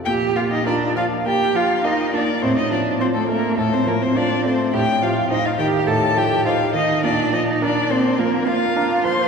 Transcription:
<<
  \new Staff \with { instrumentName = "Violin" } { \time 4/4 \key bes \major \tempo 4 = 104 g''8 f''16 ees''16 d''8 f''8 g''8 f''8 ees''8 d''8 | c''16 ees''16 d''8 c''16 a'16 bes'8 a'16 c''16 bes'16 c''16 d''8 c''8 | g''8 f''8 ees''16 f''16 g''8 a''8 g''8 f''8 ees''8 | d''8 ees''8 d''8 c''8 bes'8 f''4 c'''8 | }
  \new Staff \with { instrumentName = "Cello" } { \time 4/4 \key bes \major g'8 f'16 ees'16 d'8 f'8 g'8 f'8 ees'8 d'8 | c'16 ees'16 d'8 c'16 a16 bes8 a16 c'16 bes16 c'16 d'8 c'8 | g'8 f'8 ees'16 f'16 g'8 a'8 g'8 f'8 ees'8 | d'8 ees'8 d'8 c'8 bes8 f'4 c''8 | }
  \new Staff \with { instrumentName = "Grand piano" } { \time 4/4 \key bes \major bes,8 bes8 <f' bes'>8 f8 bes8 f8 <f' bes'>8 bes8 | a,8 f8 <f' c''>8 a8 a,8 f8 <f' c''>8 a8 | a,8 f8 <ees' c''>8 ees8 a,8 f8 <ees' c''>8 ees8 | bes,8 f8 <d' bes'>8 bes8 f8 bes8 <d' bes'>8 f8 | }
>>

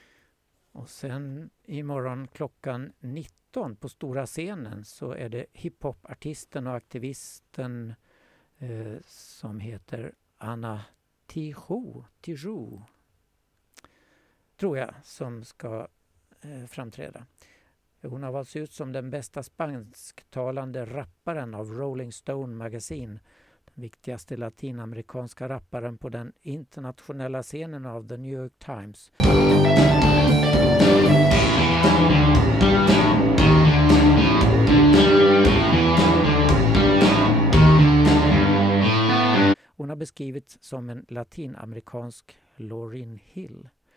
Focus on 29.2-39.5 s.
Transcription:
<<
  \new Staff \with { instrumentName = "Lead electric guitar" } { \time 4/4 \key g \mixolydian \tempo 4 = 116 g''8 g''16 e''8 a''8 g''8 d''4~ d''16 e''8 | r1 | r1 | r1 |
r2. b8 d'8 | }
  \new Staff \with { instrumentName = "Overdriven electric guitar" } { \clef bass \time 4/4 \key g \mixolydian <g, d g>8 <g, d>8 <g, d>8 <d a d'>8 <d a>8 <d a>8 <g, d g>8 <g, d>8 | a,8 e4 d8 a,8 g8 a,8 a,8 | dis8 d4 a,8 a,8 d8 g4 | a,8 e4 d8 a,8 g8 a,8 a,8 |
dis8 d4 g,4 a,4 g,8 | }
  \new Staff \with { instrumentName = "Distorted electric guitar" } { \clef bass \time 4/4 \key g \mixolydian r1 | a,8 e4 d8 a,8 g8 a,8 a,8 | dis8 d4 a,8 a,8 d8 g4 | a,8 e4 d8 a,8 g8 a,8 a,8 |
dis8 d4 g,4 a,4 g,8 | }
  \new Staff \with { instrumentName = "Fingered electric bass" } { \clef bass \time 4/4 \key g \mixolydian g,,4 c,8 d,8 d8 fis,,8 g,,8 g,,8 | a,,8 e,4 d,8 a,,8 g,8 a,,8 a,,8 | dis,8 d,4 a,,8 a,,8 d,8 g,4 | a,,8 e,4 d,8 a,,8 g,8 a,,8 a,,8 |
dis,8 d,4 g,,8 r2 | }
  \new DrumStaff \with { instrumentName = "Drums" } \drummode { \time 4/4 <hho bd>8 hho8 <hho sn>8 <hho bd>8 hho8 <hho bd>8 <hho sn>8 hho8 | <cymc bd>4 <cymc sn>4 <cymc bd>8 bd8 <cymc sn>4 | <cymc bd>4 <cymc sn>4 <cymc bd>8 bd8 <cymc sn>4 | <cymc bd>4 <cymc sn>4 <cymc bd>8 bd8 <cymc sn>4 |
<cymc bd>4 <cymc sn>4 r4 r4 | }
>>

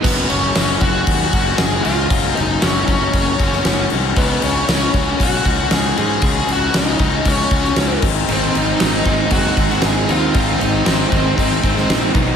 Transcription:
<<
  \new Staff \with { instrumentName = "Lead electric guitar" } { \time 4/4 \key gis \dorian \tempo 4 = 116 b8 cis'4 fis'4. gis'8 eis'8~ | eis'8 dis'8 cis'8 cis'2 r8 | b8 cis'4. fis'4 gis'8 gis'8~ | gis'8 fis'8 dis'4 cis'4. r8 |
bis8 dis'4. fis'4 gis'8 eis'8~ | eis'8 dis'8 bis8 bis8 bis4. r8 | }
  \new Staff \with { instrumentName = "Overdriven electric guitar" } { \time 4/4 \key gis \dorian <fis gis cis' fis'>4 <fis gis cis' fis'>8 <gis cis' fis'>4 <gis cis' fis'>4 <gis cis' fis'>8 | <fis gis cis' fis'>4 <fis gis cis' fis'>8 <gis cis' fis'>4 <gis cis' fis'>4 <gis cis' fis'>8 | <cis gis cis' fis'>4 <cis gis cis' fis'>8 <gis cis' fis'>4 <gis cis' fis'>4 <gis cis' fis'>8 | <cis gis cis' fis'>4 <cis gis cis' fis'>8 <gis cis' fis'>4 <gis cis' fis'>4 <gis, dis gis bis dis'>8 |
<gis, dis gis bis dis'>4 <gis, dis gis bis dis'>8 <gis bis dis'>4 <gis bis dis'>4 <gis bis dis'>8 | <gis, dis gis bis dis'>4 <gis, dis gis bis dis'>8 <gis bis dis'>4 <gis bis dis'>4 <b, dis fis b dis'>8 | }
  \new Staff \with { instrumentName = "Overdriven electric guitar" } { \time 4/4 \key gis \dorian r1 | r1 | r1 | r1 |
<gis, dis gis bis dis'>8 <gis bis dis'>8 <dis gis bis dis'>8 <gis bis dis'>8 <gis, dis gis bis dis'>4 <dis gis bis dis'>8 <gis bis dis'>8 | <gis, dis gis bis dis'>8 <gis bis dis'>8 <dis gis bis dis'>8 <gis bis dis'>8 <gis, dis gis bis dis'>4 <dis gis bis dis'>8 <b, dis fis b dis'>8 | }
  \new Staff \with { instrumentName = "Fingered electric bass" } { \clef bass \time 4/4 \key gis \dorian fis,,8 fis,,8 fis,,8 fis,,8 dis,8 fis,,8 fis,,8 cis,8 | fis,,8 fis,,8 fis,,8 fis,,8 fis,,8 fis,,8 fis,,8 bis,,8 | cis,8 cis,8 cis,8 cis,8 b,,8 cis,8 cis,8 gis,8 | cis,8 cis,8 cis,8 cis,8 cis,8 cis,8 cis,8 gis,,8 |
gis,,8 gis,,8 gis,,8 gis,,8 fis,,8 gis,,8 gis,,8 dis,8 | gis,,8 gis,,8 gis,,8 gis,,8 gis,,8 gis,,8 ais,,8 b,,8 | }
  \new DrumStaff \with { instrumentName = "Drums" } \drummode { \time 4/4 <cymc bd>8 cymc8 <cymc sn>8 <cymc bd>8 <cymc bd>8 <cymc bd>8 <cymc sn>8 cymc8 | <cymc bd>8 cymc8 <cymc sn>8 <cymc bd>8 <cymc bd>8 <cymc bd>16 sn16 <cymc sn>8 cymc8 | <cymc bd>8 cymc8 <cymc sn>8 <cymc bd>8 <cymc bd>8 <cymc bd>8 <cymc sn>8 cymc8 | <cymc bd>8 cymc8 <cymc sn>8 <cymc bd>8 <cymc bd>8 <cymc bd>16 sn16 <cymc sn>8 <cymc bd>8 |
cymc8 cymc8 <cymc sn>8 <cymc bd>8 <cymc bd>8 <cymc bd>16 sn16 <cymc sn>8 cymc8 | <cymc bd>8 cymc8 <cymc sn>8 <cymc bd>8 <cymc bd>8 <cymc bd>16 sn16 <cymc sn>8 <cymc bd>8 | }
>>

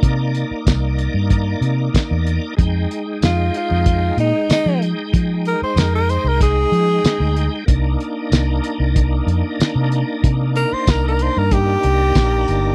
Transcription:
<<
  \new Staff \with { instrumentName = "Tenor saxophone" } { \time 4/4 \key c \minor \tempo 4 = 94 r1 | r4 f'8 f'4 ees'8 ees'8 r8 | r8 bes'16 c''16 bes'16 bes'16 c''16 bes'16 aes'2 | r1 |
r8 bes'16 c''16 bes'16 bes'16 c''16 bes'16 g'2 | }
  \new Staff \with { instrumentName = "Tonewheel organ" } { \time 4/4 \key c \minor <bes ees' d''>1 | <aes ees' g''>1~ | <aes ees' g''>1 | <bes d' ees'>1~ |
<bes d' ees'>1 | }
  \new Staff \with { instrumentName = "Fingered electric bass" } { \clef bass \time 4/4 \key c \minor c8. r16 c,8. g,8. c8 r16 e,8 r16 | f,8 r8 f,8 r16 f,8. bes,16 r8 f8 r16 | f8. r16 f,8. c,8. f8 r16 d,8 r16 | c,8 r8 c,8 r16 c,8. f,16 r8 c8 r16 |
c8. r16 c,8. g,8. c,8 bes,,8 g,,8 | }
  \new DrumStaff \with { instrumentName = "Drums" } \drummode { \time 4/4 <hh bd>8 hh8 <hh bd sn tamb>8 hh8 <hh bd>8 hh8 <hh bd sn tamb>8 hh8 | <hh bd>8 hh8 <hh sn tamb>8 hh8 <hh bd>8 hh8 <hh sn tamb>8 hh8 | <hh bd>8 hh8 <hh sn tamb>8 hh8 <hh bd>8 hh8 <hh sn tamb>8 hh8 | <hh bd>8 hh8 <hh sn tamb>8 hh8 <hh bd>8 hh8 <hh sn tamb>8 hh8 |
<hh bd>8 hh8 <hh bd sn tamb>8 hh8 <hh bd>8 hh8 <hh bd sn tamb>8 hh8 | }
>>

